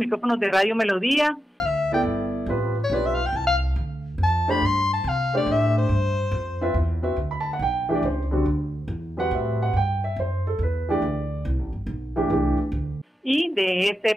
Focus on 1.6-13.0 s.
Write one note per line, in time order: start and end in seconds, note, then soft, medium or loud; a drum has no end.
1.62 2.03 D2 medium
1.66 1.93 E5 loud
1.92 2.45 B3 medium
1.92 2.45 E4 medium
1.92 2.46 A4 medium
1.92 2.46 D5 medium
1.92 2.02 G5 medium
2.03 2.46 G1 medium
2.46 2.89 A1 medium
2.46 2.74 G3 medium
2.46 2.74 C4 medium
2.46 2.75 F4 medium
2.46 2.75 B4 medium
2.84 2.96 C#5 medium
2.90 3.32 B1 loud
2.90 3.17 G3 medium
2.90 3.17 C4 medium
2.90 3.17 F4 medium
2.90 3.18 B4 medium
2.95 3.08 D5 medium
3.06 3.16 E5 medium
3.15 3.27 F5 loud
3.26 3.38 G5 medium
3.33 3.74 C2 medium
3.33 3.46 A5 loud
3.47 3.56 F5 loud
3.76 4.17 D2 loud
4.18 4.60 F2 medium
4.23 4.52 A5 loud
4.48 4.60 A3 medium
4.48 4.60 D4 medium
4.48 4.60 G4 medium
4.48 4.61 C5 medium
4.48 4.67 B5 loud
4.62 5.03 G2 medium
4.66 4.92 C6 loud
4.94 5.10 A5 loud
5.04 5.45 C3 loud
5.08 5.35 F5 medium
5.34 5.87 A3 medium
5.34 5.87 D4 medium
5.34 5.87 G4 medium
5.34 5.88 C5 medium
5.34 5.53 D5 loud
5.46 5.88 A2 loud
5.52 5.78 E5 loud
5.78 6.72 C5 medium
5.89 6.31 G2 medium
6.32 6.73 F2 loud
6.61 6.74 C4 medium
6.61 6.74 F4 medium
6.61 6.74 B4 medium
6.61 6.74 E5 medium
6.74 7.16 E2 medium
7.02 7.16 C4 medium
7.02 7.16 F#4 medium
7.02 7.16 B4 medium
7.02 7.16 E5 medium
7.16 7.58 D2 medium
7.31 7.45 B5 medium
7.40 7.50 A5 medium
7.53 7.60 F#5 medium
7.59 8.01 B1 medium
7.59 7.95 G5 medium
7.89 8.01 E3 medium
7.89 8.02 A3 medium
7.89 8.02 D4 medium
7.89 8.02 G4 medium
7.95 8.02 D5 medium
8.03 8.44 C#2 medium
8.03 8.22 C5 medium
8.31 8.44 D3 medium
8.31 8.44 G3 medium
8.31 8.44 C4 medium
8.31 8.45 F#4 medium
8.46 8.87 D2 medium
8.88 9.29 E2 loud
9.17 9.71 G3 medium
9.17 9.71 C4 medium
9.17 9.72 F#4 medium
9.17 9.72 B4 medium
9.17 9.32 F#5 medium
9.31 9.72 A2 medium
9.31 9.61 E5 medium
9.62 9.75 F#5 medium
9.73 10.15 G2 medium
9.73 10.03 G5 medium
10.04 10.17 E5 medium
10.16 10.58 F#2 medium
10.16 10.46 C5 medium
10.47 10.60 A4 medium
10.59 11.00 E2 medium
10.63 10.89 B4 medium
10.89 11.01 E3 medium
10.89 11.01 A3 medium
10.89 11.01 D4 medium
10.89 11.01 G4 medium
10.89 11.42 D5 medium
11.02 11.43 D2 medium
11.45 11.59 C2 loud
11.59 11.72 A1 medium
11.73 11.86 G1 medium
11.87 12.28 B1 medium
12.16 12.28 E3 medium
12.16 12.29 A3 medium
12.16 12.29 D4 medium
12.16 12.29 G4 medium
12.30 12.57 C2 medium
12.30 12.56 E3 medium
12.30 12.56 A3 medium
12.30 12.57 D4 medium
12.30 12.57 G4 medium
12.59 muted upright bass stroke soft
12.72 13.02 D2 loud